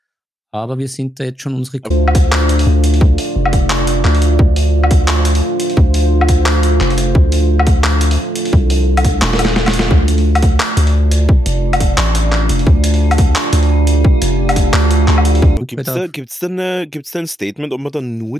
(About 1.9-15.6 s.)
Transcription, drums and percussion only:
2.08 low woodblock
2.15 kick, closed hi-hat
2.32 clap
2.49 closed hi-hat
2.59 open hi-hat
2.84 closed hi-hat
2.94 open hi-hat
3.01 kick
3.18 open hi-hat
3.45 low woodblock
3.53 kick, closed hi-hat
3.70 clap
3.87 closed hi-hat
4.05 clap
4.15 open hi-hat
4.22 closed hi-hat
4.39 kick
4.56 open hi-hat
4.84 low woodblock
4.91 kick, closed hi-hat
5.08 clap
5.25 closed hi-hat
5.35 open hi-hat
5.60 closed hi-hat
5.70 open hi-hat
5.77 kick
5.94 open hi-hat
6.21 low woodblock
6.29 kick, closed hi-hat
6.46 clap
6.63 closed hi-hat
6.80 clap
6.90 open hi-hat
6.98 closed hi-hat
7.15 kick
7.32 open hi-hat
7.59 low woodblock
7.67 kick, closed hi-hat
7.84 clap
8.01 closed hi-hat
8.11 open hi-hat
8.36 closed hi-hat
8.45 open hi-hat
8.53 kick
8.70 open hi-hat
8.97 closed hi-hat, low woodblock
9.05 kick, closed hi-hat
9.22 snare, clap
9.33 snare
9.39 closed hi-hat, low woodblock
9.45 snare
9.56 snare
9.66 snare, open hi-hat, low woodblock
9.73 closed hi-hat
9.79 snare
9.91 kick
10.08 closed hi-hat
10.18 open hi-hat
10.35 closed hi-hat, low woodblock
10.42 kick, closed hi-hat
10.60 clap
10.77 closed hi-hat
10.87 open hi-hat
11.11 closed hi-hat
11.29 kick
11.46 closed hi-hat
11.73 closed hi-hat, low woodblock
11.80 kick, closed hi-hat
11.98 clap
12.15 closed hi-hat
12.32 clap
12.49 closed hi-hat
12.59 open hi-hat
12.67 kick
12.84 closed hi-hat
12.94 open hi-hat
13.11 closed hi-hat, low woodblock
13.18 kick, closed hi-hat
13.35 clap
13.53 closed hi-hat
13.63 open hi-hat
13.87 closed hi-hat
14.04 kick
14.22 closed hi-hat
14.49 closed hi-hat, low woodblock
14.56 kick, closed hi-hat
14.73 clap
14.91 closed hi-hat
15.08 clap
15.18 low woodblock
15.25 closed hi-hat
15.35 open hi-hat
15.42 kick

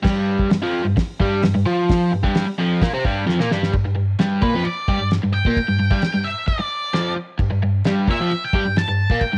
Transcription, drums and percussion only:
0.05 kick, snare, crash
0.39 kick
0.50 snare, open hi-hat
0.97 kick, snare, open hi-hat
1.20 kick
1.43 snare, open hi-hat
1.89 kick, snare, open hi-hat
2.24 kick
2.35 snare, open hi-hat
2.82 kick, snare, open hi-hat
3.05 kick
3.29 snare
3.40 snare
3.51 snare
3.63 snare
3.73 kick, crash
4.19 snare, crash
4.42 kick
4.65 crash
4.88 kick
5.11 snare, crash
5.45 kick
5.57 kick, crash
5.91 kick
6.02 snare, crash
6.48 kick, crash
6.93 snare, crash
7.39 kick, crash
7.84 snare, crash
8.08 kick
8.31 crash
8.53 kick
8.76 snare, crash
9.10 kick
9.21 kick, crash

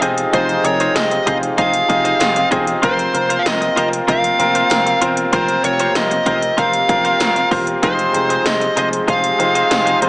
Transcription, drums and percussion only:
0.02 closed hi-hat
0.18 closed hi-hat
0.33 kick, closed hi-hat
0.49 closed hi-hat
0.65 closed hi-hat
0.80 closed hi-hat
0.96 snare, closed hi-hat, tambourine
1.11 closed hi-hat
1.27 kick, closed hi-hat
1.43 closed hi-hat
1.58 kick, closed hi-hat
1.74 closed hi-hat
1.90 kick, closed hi-hat
2.05 closed hi-hat
2.20 snare, closed hi-hat, tambourine
2.36 closed hi-hat
2.52 kick, closed hi-hat
2.67 closed hi-hat
2.83 kick, closed hi-hat
2.99 closed hi-hat
3.15 closed hi-hat
3.30 closed hi-hat
3.46 snare, closed hi-hat, tambourine
3.62 closed hi-hat
3.77 closed hi-hat
3.93 closed hi-hat
4.08 kick, closed hi-hat
4.24 closed hi-hat
4.40 closed hi-hat
4.55 closed hi-hat
4.70 snare, closed hi-hat, tambourine
4.87 closed hi-hat
5.02 closed hi-hat
5.17 closed hi-hat
5.33 kick, closed hi-hat
5.48 closed hi-hat
5.64 closed hi-hat
5.79 closed hi-hat
5.95 snare, closed hi-hat, tambourine
6.11 closed hi-hat
6.26 kick, closed hi-hat
6.42 closed hi-hat
6.58 kick, closed hi-hat
6.73 closed hi-hat
6.89 kick, closed hi-hat
7.05 closed hi-hat
7.20 snare, closed hi-hat, tambourine
7.36 closed hi-hat
7.51 kick, open hi-hat
7.67 closed hi-hat
7.83 kick, closed hi-hat
7.99 closed hi-hat
8.14 closed hi-hat
8.30 closed hi-hat
8.46 snare, closed hi-hat, tambourine
8.61 closed hi-hat
8.77 closed hi-hat
8.93 closed hi-hat
9.08 kick, closed hi-hat
9.24 closed hi-hat
9.40 closed hi-hat
9.55 closed hi-hat
9.71 snare, closed hi-hat, tambourine
9.87 closed hi-hat
10.02 closed hi-hat

